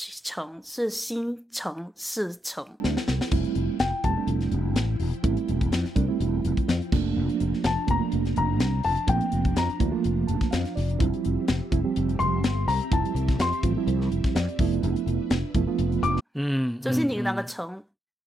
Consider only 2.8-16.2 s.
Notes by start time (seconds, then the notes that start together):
Already playing: F3 G3 A3 C4 D4 E4 A4 G5
2.84 D2, snare
2.97 snare
3.08 C2, snare
3.21 muted fretless electric bass stroke, snare
3.31 F1 F3 G3 A3 C4 E4 G5, kick, crash
3.45 closed hi-hat
3.55 F1, closed hi-hat
3.79 F1 G5, snare, closed hi-hat
4.04 F1 G3 A3 C4 G4 A5, kick, closed hi-hat
4.17 G3 A3 C4 D4
4.27 F1, closed hi-hat
4.41 snare, closed hi-hat
4.51 F1, closed hi-hat
4.75 A1, snare, closed hi-hat
4.99 E1, open hi-hat
5.13 closed hi-hat
5.23 A1 G3 A3 C4 E4, kick, closed hi-hat
5.37 closed hi-hat
5.48 E1, closed hi-hat
5.61 kick, closed hi-hat
5.72 F2, snare, closed hi-hat
5.85 muted fretless electric bass stroke, snare, closed hi-hat
5.96 C2 G3 A3 C4 D4, kick, closed hi-hat
6.08 G3 A3 C4 E4
6.20 E1, closed hi-hat
6.44 F1, closed hi-hat
6.57 muted fretless electric bass stroke, kick, closed hi-hat
6.68 F2, snare, closed hi-hat
6.82 closed hi-hat
6.92 F1 F3 A3 A#3 D4 A#5, kick, snare, crash
7.16 F1
7.29 closed hi-hat
7.40 F1, closed hi-hat
7.54 snare
7.64 F1 A5, snare, closed hi-hat
7.87 F1 F3 A3 A#3 C4 A#5, kick, closed hi-hat
8.00 F3 A3 A#3 D4
8.12 F1, closed hi-hat
8.25 snare, closed hi-hat
8.36 F1 A#5, closed hi-hat
8.60 C2, snare, closed hi-hat
8.83 F1 A5, open hi-hat
8.97 closed hi-hat
9.07 A#1 F3 A3 A#3 C4 G5, kick, closed hi-hat
9.21 closed hi-hat
9.32 F1, closed hi-hat
9.45 kick, closed hi-hat
9.56 F2 A#5, snare, closed hi-hat
9.69 muted fretless electric bass stroke, closed hi-hat
9.79 D2 F3 A3 A#3 E4, kick, closed hi-hat
9.91 F3 A3 A#3 F4
10.04 F1, closed hi-hat
10.27 F1 A5, closed hi-hat
10.41 kick, snare, closed hi-hat
10.51 F2 F5, snare, closed hi-hat
10.65 snare, closed hi-hat
10.76 F1 D5, snare, open hi-hat
10.90 closed hi-hat
10.99 F1 F3 G3 C4 E4 G4 E5, kick, closed hi-hat
11.14 closed hi-hat
11.25 F1, closed hi-hat
11.48 F1, snare, closed hi-hat
11.72 F1 F3 G3 C4 E4, kick, closed hi-hat
11.84 F3 G3 C4 G4
11.96 F1, closed hi-hat
12.09 closed hi-hat
12.19 F1 C6, closed hi-hat
12.44 G1, snare, closed hi-hat
12.67 C2 A#5, snare, open hi-hat
12.81 closed hi-hat
12.91 F1 F3 G3 C4 E4 A5, kick, closed hi-hat
13.05 closed hi-hat
13.14 C2, closed hi-hat
13.28 kick, snare, closed hi-hat
13.38 F2 C6, snare, closed hi-hat
13.52 muted fretless electric bass stroke, closed hi-hat
13.63 A1 F3 G3 C4 F4, kick, closed hi-hat
13.77 F3 G3 C4 E4
13.87 C2, closed hi-hat
14.01 snare
14.11 F1, closed hi-hat
14.24 kick, snare, closed hi-hat
14.35 F2 D5, snare, closed hi-hat
14.49 closed hi-hat
14.58 F1 F3 A3 B3 D4 E4 B4, kick, open hi-hat
14.73 closed hi-hat
14.83 F1, closed hi-hat
14.96 closed hi-hat
15.06 F1, closed hi-hat
15.30 F1, snare, closed hi-hat
15.54 F1 F3 A3 B3 E4, kick, closed hi-hat
15.67 F3 A3 B3 F4
15.78 F1, closed hi-hat
15.92 closed hi-hat
16.02 F1 D6, closed hi-hat
16.17 snare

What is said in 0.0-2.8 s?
成，是心诚事成。